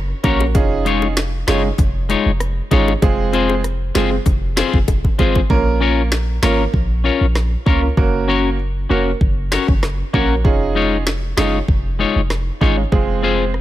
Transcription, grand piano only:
0.24 A#3 C#4 F#4 A#4
0.55 C#4 D#4 F4 G#4
1.47 C#4 D#4 F4 G#4
2.71 C#4 D#4 F4 G#4
3.02 G#3 C4 F4 G#4
3.95 G#3 C4 F4 G#4
5.19 G#3 C4 F4 G#4
5.50 A#3 C#4 F4 A#4
6.43 A#3 C#4 F4 A#4
7.66 A#3 C#4 F4 A#4
7.97 A#3 C#4 F#4 A#4
8.90 A#3 C#4 F#4 A#4
10.13 A#3 C#4 F#4 A#4
10.44 C#4 D#4 F4 G#4
11.37 C#4 D#4 F4 G#4
12.61 C#4 D#4 F4 G#4
12.92 G#3 C4 F4 G#4

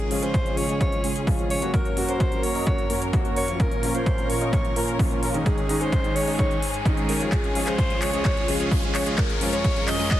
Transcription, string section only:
Already playing: C#3 C#4 F4 G#4
1.74 F#2 F#3 C#4 A#4
3.60 A#2 F3 A#4
5.46 G#2 D#3 G#4
7.32 C#2 C#3 F4
9.18 F#2 C#4 A#4

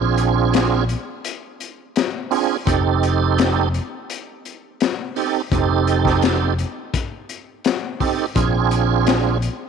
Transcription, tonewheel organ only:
Already playing: C4 D4 F4 G#4
2.31 C4 D4 F4 G#4
2.66 C4 D#4 G4 A4
5.16 C4 D#4 G4 A4
5.52 C4 D#4 G4 A4
8.00 C4 D#4 G4 A4
8.35 C4 D4 F4 G#4

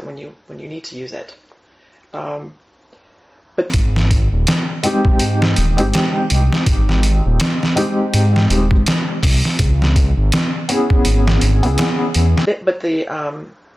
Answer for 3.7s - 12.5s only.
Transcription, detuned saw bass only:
3.74 G#1
4.32 D#1
5.21 G#2
5.57 D#1
5.79 G#1
6.31 C2
6.66 G#1
7.26 D#1
8.14 G#2
8.50 D#1
8.71 G#1
9.23 C2
9.59 C#2
10.17 G#1
11.05 G#1
11.42 G#1
11.63 C#2
12.15 E2

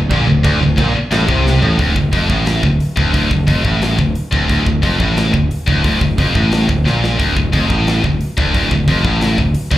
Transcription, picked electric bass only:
0.10 A#1
0.27 D1
0.44 D1
0.61 D1
0.78 A#1
0.95 muted picked electric bass stroke
1.11 A1
1.29 C2
1.62 A1
1.79 D1
1.96 D1
2.13 F1
2.29 A1
2.63 D1
2.97 D1
3.14 D1
3.31 D1
3.48 F1
3.65 A1
3.98 D1
4.32 D1
4.50 D1
4.66 D1
4.83 F1
5.00 A1
5.33 D1
5.67 D1
5.84 D1
6.01 D1
6.18 F1
6.35 A1
6.69 D1
6.85 A#1
7.20 D1
7.37 D1
7.53 F1
7.70 A1
8.04 D1
8.38 D1
8.55 D1
8.71 D1
8.87 F1
9.04 A1
9.38 D1
9.71 D1

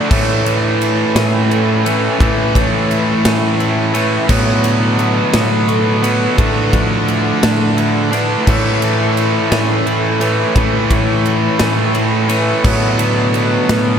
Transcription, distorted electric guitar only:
Already playing: A3
0.10 A2 E3 A3
1.84 A2 E3 A3
2.19 A2 E3 A3
3.94 A2 E3 A3
4.28 B2 F#3 B3
6.03 B2 F#3 B3
6.37 D3 A3 D4
8.12 D3 A3 D4
8.46 A2 E3 A3
10.20 A2 E3 A3
10.55 A2 E3 A3
12.29 A2 E3 A3
12.63 B2 F#3 B3

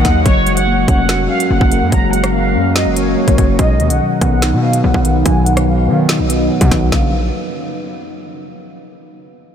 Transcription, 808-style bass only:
0.05 D#2
0.26 F#1
0.88 F1
1.51 F#1
1.61 F#1
1.82 F#2
1.92 F#1
2.55 F#2
2.86 F#1
3.28 F#1
3.38 F#1
3.59 B1
3.80 D#2
3.90 B1
4.21 B1
4.53 B2
4.84 B1
4.94 B1
5.26 B1
5.88 D#3
6.19 B1
6.61 B2
6.72 B1
6.92 A#1

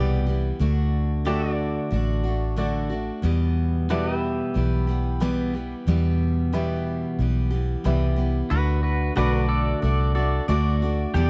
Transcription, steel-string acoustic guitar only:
Already playing: E2 B2 E3 G3 B3 G4
0.27 E3 G3 B3 G4
0.59 D3 A3 D4 F#4
1.25 D3 A3 D4 F#4
1.91 D3 A3 D4 F#4
2.24 A3 D4 F#4
2.56 D3 A3 D4 F#4
2.90 A3 D4 F#4
3.22 E2 B2 E3 G3 B3 G4
3.89 E2 B2 E3 G3 B3 G4
4.54 E3 G3 B3 G4
4.87 E3 G3 B3 G4
5.20 E2 B2 E3 G3 B3 G4
5.54 E3 G3 B3 G4
5.87 E2 B2 E3 G3 B3 G4
6.53 E2 B2 E3 G3 B3 G4
7.19 E3 G3 B3 G4
7.50 E3 G3 B3 G4
7.84 E2 B2 E3 G3 B3 G4
8.16 E3 G3 B3 G4
8.50 D3 A3 D4 F#4
9.16 D3 A3 D4 F#4
9.82 D3 A3 D4 F#4
10.15 A3 D4 F#4
10.48 D3 A3 D4 F#4
10.82 A3 D4 F#4
11.14 E2 B2 E3 G3 B3 G4

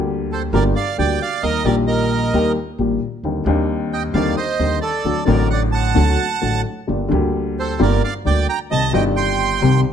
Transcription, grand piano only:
Already playing: D2 D3 G3 A#3 G4
0.53 G1 G2 D3 G3 A#3 G4
0.98 D2 D3 G3 A#3 G4
1.43 D#2 D#3 G3 A#3 G4
1.64 A#1 A#2 D#3 G3 A#3 G4
2.34 D#2 D#3 G3 A#3 G4
2.79 A#1 A#2 D#3 G3 A#3 G4
3.24 D#2 D3 D#3 G3 C4 D#4
3.45 D#2 D#3 G3 C4 D4
3.49 D#4
4.14 D#2 D3 D#3 G3 C4 D#4
4.59 D#2 D3 D#3 G3 C4 D#4
5.05 D2 D3 F#3 A3 F#4
5.25 A1 A2 D3 F#3 A3
5.29 F#4
5.95 D2 D3 F#3 A3 F#4
6.41 A1 A2 D3 F#3 A3 F#4
6.87 G1 G2 D3 G3 A#3 G4
7.09 D2 D3 G3 A#3
7.13 G4
7.79 G1 G2 D3 G3 A#3 G4
8.25 D2 D3 G3 A#3 G4
8.70 C2 C3 D#3 G3 C4 G4
8.91 G1 G2 D#3 G3 C4
8.96 G4
9.62 C2 C3 D#3 G3 C4 G4

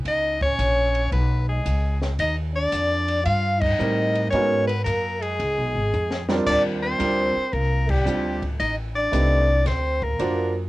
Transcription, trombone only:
0.07 D#4
0.42 C#4
1.12 B3
1.48 G#3
2.19 D#4
2.54 D4
3.24 F4
3.60 D#4
4.31 C#4
4.67 B3
4.84 A#3
5.21 G#3
6.47 D4
6.82 C4
7.54 A#3
7.91 G3
8.60 D#4
8.96 D4
9.67 C4
10.03 A#3

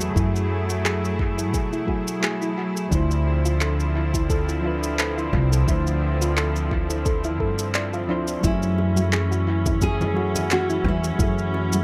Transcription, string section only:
Already playing: F#3 A3 E4 G#4
2.91 D3 F3 C4
8.44 E3 C#4 E4

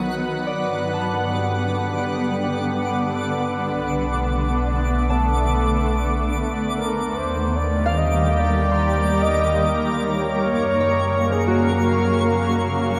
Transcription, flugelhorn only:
0.05 B4
1.32 G4
1.74 G4
3.01 A4
3.41 B4
4.68 D5
5.11 A4
6.78 A#4
7.16 C5
7.57 D5
7.98 D#5
8.39 D5
9.22 D#5
10.05 C#5
11.32 G#4
11.73 A#4

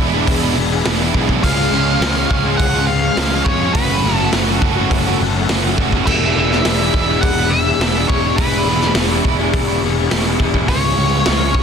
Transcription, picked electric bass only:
0.00 E1
0.27 E1
0.56 E1
0.85 E1
1.14 B1
1.44 C#2
1.71 C#2
2.00 C#2
2.31 C#2
2.60 C#2
3.17 C#2
3.46 F2
3.75 F#1
4.04 F#1
4.33 F#1
4.62 F#1
4.91 F#1
5.20 F#1
5.79 F#1
6.07 E1
6.36 E1
6.65 E1
6.94 E1
7.23 E1
7.79 E1
8.10 E1
8.38 E1
8.65 E1
8.94 E1
9.25 E1
9.53 E1
9.82 E1
10.11 E1
10.40 E1
10.68 C#2
10.97 C#2
11.27 C#2
11.55 C#2

